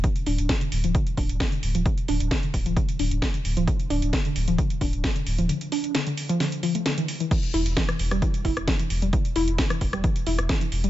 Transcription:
<<
  \new Staff \with { instrumentName = "Synth arpeggio sound" } { \clef bass \time 4/4 \key d \mixolydian \tempo 4 = 132 d16 r16 d'16 r16 d16 d16 r16 f16 d16 r16 d'16 r16 d16 d16 r16 f16 | d16 r16 d'16 r16 d16 d16 r16 f16 d16 r16 d'16 r16 d16 d16 r16 f16 | d16 r16 d'16 r16 d16 d16 r16 f16 d16 r16 d'16 r16 d16 d16 r16 f16 | d16 r16 d'16 r16 d16 d16 r16 f16 d16 r16 f16 a16 d16 e16 r16 e16 |
e16 r16 e'16 r16 e16 e16 r16 g16 e16 r16 e'16 r16 e16 e16 r16 g16 | e16 r16 e'16 r16 e16 e16 r16 g16 e16 r16 e'16 r16 e16 e16 r16 g16 | }
  \new Staff \with { instrumentName = "Sub bass" } { \clef bass \time 4/4 \key d \mixolydian r8 d,,16 d,,16 r8 d,,16 d,,16 r8 d,,16 d,,16 r8 d,,16 d,,16 | r8 d,,16 d,,16 r8 d,,16 d,,16 r8 d,,16 d,,16 r8 d,,16 d,,16 | r8 d,,16 d,,16 r8 d,,16 d,,16 r8 d,,16 d,,16 r8 d,,16 d,,16 | r1 |
r8 e,,16 e,,16 r8 e,,16 e,,16 r8 e,,16 e,,16 r8 e,,16 e,,16 | r8 e,,16 e,,16 r8 e,,16 e,,16 r8 e,,16 e,,16 r8 e,,16 e,,16 | }
  \new DrumStaff \with { instrumentName = "Drums" } \drummode { \time 4/4 <hh bd>16 hh16 hho16 hh16 <hh bd sn>16 hh16 hho16 hh16 <hh bd>16 hh16 <hho bd>16 hh16 <hh bd sn>16 hh16 hho16 hh16 | <hh bd>16 hh16 hho16 hh16 <hh bd sn>16 hh16 <hho bd>16 hh16 <hh bd>16 hh16 hho16 hh16 <hh bd sn>16 hh16 hho16 hh16 | <hh bd>16 hh16 hho16 hh16 <hh bd sn>16 hh16 hho16 hh16 <hh bd>16 hh16 <hho bd>16 hh16 <hh bd sn>16 hh16 hho16 hh16 | hh16 hh16 hho16 hh16 <hh sn>16 hh16 hho16 hh16 <hho sn>16 hh16 hho16 hh16 <hh sn>16 hh16 hho16 hh16 |
<cymc hh bd>16 hh16 hho16 hh16 <hh bd sn>16 <hh ss>16 hho16 <hh ss>16 <hh bd>16 hh16 <hho bd>16 <hh ss>16 <hh bd sn>16 hh16 hho16 hh16 | <hh bd>16 hh16 hho16 hh16 <hh bd sn>16 <hh ss>16 <hho bd>16 <hh ss>16 <hh bd>16 hh16 hho16 <hh ss>16 <hh bd sn>16 hh16 hho16 hh16 | }
>>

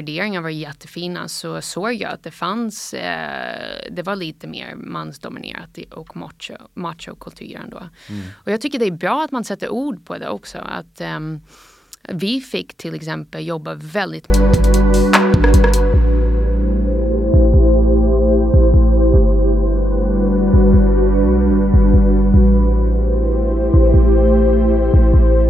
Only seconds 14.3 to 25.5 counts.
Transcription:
<<
  \new Staff \with { instrumentName = "Ambient pad" } { \time 4/4 \key a \dorian \tempo 4 = 150 <g d' fis' b'>1 | <a e' g' c''>1~ | <a e' g' c''>1 | <g d' fis' b'>1~ |
<g d' fis' b'>1 | <a e' g' c''>1~ | <a e' g' c''>1 | }
  \new Staff \with { instrumentName = "808-style bass" } { \clef bass \time 4/4 \key a \dorian g,,8 g,,4~ g,,16 r8. g,,8 g,,4 | a,,2.~ a,,8 a,,8 | a,,2~ a,,8 a,,8 a,,4 | g,,2.~ g,,8 g,,8 |
g,,4~ g,,16 b,,8~ b,,32 g,,8~ g,,32 g,,8 g,,4 | a,,2.~ a,,8 a,,8 | a,,2~ a,,8 a,,8 a,,4 | }
  \new DrumStaff \with { instrumentName = "Drums" } \drummode { \time 4/4 hh8 <hh bd>16 hh16 hh8 hho8 <hc hh>8 bd16 ss16 hh16 ss16 hh8 | r4 r4 r4 r4 | r4 r4 r4 r4 | r4 r4 r4 r4 |
r4 r4 r4 r4 | r4 r4 r4 r4 | r4 r4 r4 r4 | }
>>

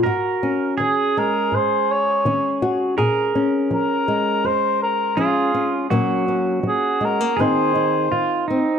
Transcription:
<<
  \new Staff \with { instrumentName = "Cor anglais" } { \time 4/4 \key aes \mixolydian \tempo 4 = 82 r4 aes'8 bes'8 c''8 des''4 r8 | r4 bes'4 c''8 bes'8 aes'8. r16 | r4 aes'8 bes'8 c''4. r8 | }
  \new Staff \with { instrumentName = "Pedal steel guitar" } { \time 4/4 \key aes \mixolydian bes'4 aes'2. | bes'2. f'4 | ges'2 aes'4 f'8 ees'8 | }
  \new Staff \with { instrumentName = "Nylon-string guitar" } { \clef bass \time 4/4 \key aes \mixolydian << { ges'8 des'4 aes4. des'8 ges'8 | aes'8 des'4 aes4. des'8 des'8 | <ges bes des'>8 des'4 aes16 bes16 <ees c' ees'>8 ees'4 c'8 | } \\ { aes,4 ees4 aes,4 ees4 | bes,4 f4 f,4 f4 | bes,4 ges4 aes,4 ees4 | } >> }
>>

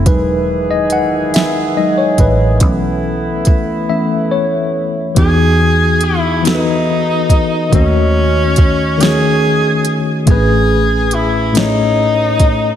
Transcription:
<<
  \new Staff \with { instrumentName = "Tenor saxophone" } { \time 6/8 \key e \major \tempo 4. = 47 r2. | r2. | gis'4 e'8 dis'4. | cis'4. gis'4 r8 |
gis'4 e'8 dis'4. | }
  \new Staff \with { instrumentName = "Tine electric piano" } { \time 6/8 \key e \major b'8. dis''16 fis''8 e''8 dis''16 cis''16 b'8~ | b'4 r8 e''8 cis''4 | <e b dis' fis' gis'>4 r8 <e b dis' fis' a' b'>4 r8 | <dis a cis' fis' dis''>4 r8 <dis a cis' fis' cis''>4 r8 |
<a, a c' cis' gis' b'>4 r8 <a, a cis' gis' cis''>4 r8 | }
  \new Staff \with { instrumentName = "Tine electric piano" } { \clef bass \time 6/8 \key e \major <fis gis dis'>4. r8 <fis gis dis'>8 r8 | <e a cis'>4. <e a cis'>8 r4 | r2. | r2. |
r2. | }
  \new Staff \with { instrumentName = "Brass ensemble" } { \time 6/8 \key e \major <dis e gis'>2. | <a b e'>2. | r2. | r2. |
r2. | }
  \new Staff \with { instrumentName = "Fingered electric bass" } { \clef bass \time 6/8 \key e \major e,,2~ e,,8 a,,8 | b,,4 cis,8 r4. | e,2. | dis,2. |
a,,2. | }
  \new DrumStaff \with { instrumentName = "Drums" } \drummode { \time 6/8 <hh bd>4 hh8 <hh sn>4 <hh bd>8 | <hh bd>4 <hh bd>8 r4. | <hh bd>4 hh8 <hh sn>4 <hh bd>8 | <hh bd>4 <hh bd>8 <hh sn>4 hh8 |
<hh bd>4 hh8 <hh sn>4 <hh bd>8 | }
>>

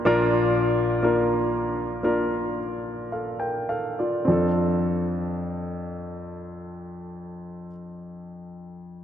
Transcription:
<<
  \new Staff \with { instrumentName = "Grand piano" } { \time 4/4 \key f \major \tempo 4 = 50 << { r2. <a' f''>16 <bes' g''>16 <a' f''>16 <f' d''>16~ | <f' d''>16 r2. r8. | } \\ { <bes d' f' bes'>4 <bes d' f' bes'>4 <bes d' f' bes'>4 r4 | <c' d' f' a'>1 | } >> }
  \new Staff \with { instrumentName = "Grand piano" } { \clef bass \time 4/4 \key f \major <bes,, bes,>1 | f,1 | }
>>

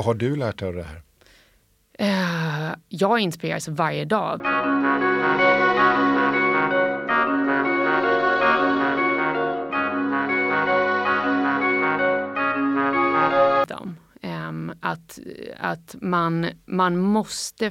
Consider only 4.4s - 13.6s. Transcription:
<<
  \new Staff \with { instrumentName = "Clean electric guitar" } { \time 7/8 \key gis \dorian \tempo 4 = 159 dis''8 r4 cis''8 r8 fis''8 r8 | dis''8 r4 cis''8 r8 fis''8 r8 | dis''8 r4 cis''8 r8 eis''8 r8 | dis''8 r4 cis''8 r8 eis''8 r8 |
dis''8 r4 cis''8 r8 fis''8 r8 | dis''8 r4 cis''8 r8 fis''8 r8 | dis''8 r4 cis''8 r8 eis''8 r8 | }
  \new Staff \with { instrumentName = "String section" } { \time 7/8 \key gis \dorian <fis' b'>2.~ <fis' b'>8~ | <fis' b'>2. r8 | <fis' cis''>2.~ <fis' cis''>8~ | <fis' cis''>2. r8 |
<fis' b'>2.~ <fis' b'>8~ | <fis' b'>2. r8 | <gis' cis''>2.~ <gis' cis''>8 | }
  \new Staff \with { instrumentName = "Marimba" } { \time 7/8 \key gis \dorian r8 cis'8 r8 fis'8 r8 cis''8 r8 | r8 cis'8 r8 fis'8 r8 cis''8 r8 | r8 cis'8 r8 eis'8 r8 ais'8 r8 | r8 cis'8 r8 eis'8 r8 ais'8 r8 |
r8 cis'8 r8 fis'8 r8 cis''8 r8 | r8 cis'8 r8 fis'8 r8 cis''8 r8 | r8 cis'8 r8 eis'8 r8 cis''8 r8 | }
  \new Staff \with { instrumentName = "Oboe" } { \time 7/8 \key gis \dorian fis'8 fis'8 fis'8 fis'8 fis'8 fis'8 fis'8 | fis'8 fis'8 fis'8 fis'8 fis'8 fis'8 r8 | fis'8 fis'8 fis'8 fis'8 fis'8 fis'8 fis'8 | fis'8 fis'8 fis'8 fis'8 fis'8 fis'8 r8 |
fis'8 fis'8 fis'8 fis'8 fis'8 fis'8 fis'8 | fis'8 fis'8 fis'8 fis'8 fis'8 fis'8 r8 | gis'8 gis'8 gis'8 gis'8 gis'8 gis'8 gis'8 | }
  \new Staff \with { instrumentName = "Pipe organ" } { \clef bass \time 7/8 \key gis \dorian cis'8 r8 cis8 r8 dis8 r4 | cis'8 r8 cis8 r8 dis8 r4 | ais8 r8 cis8 r8 dis8 r4 | ais8 r8 cis8 r8 dis8 r4 |
cis'8 r8 cis8 r8 dis8 r4 | cis'8 r8 cis8 r8 dis8 r4 | cis'8 r8 cis8 r8 dis8 r4 | }
  \new Staff \with { instrumentName = "Double bass" } { \clef bass \time 7/8 \key gis \dorian cis,2.~ cis,8~ | cis,2.~ cis,8 | dis,2.~ dis,8~ | dis,2.~ dis,8 |
gis,2.~ gis,8~ | gis,2.~ gis,8 | ais,,2.~ ais,,8 | }
>>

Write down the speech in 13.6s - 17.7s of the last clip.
dem. Um, att att man, man måste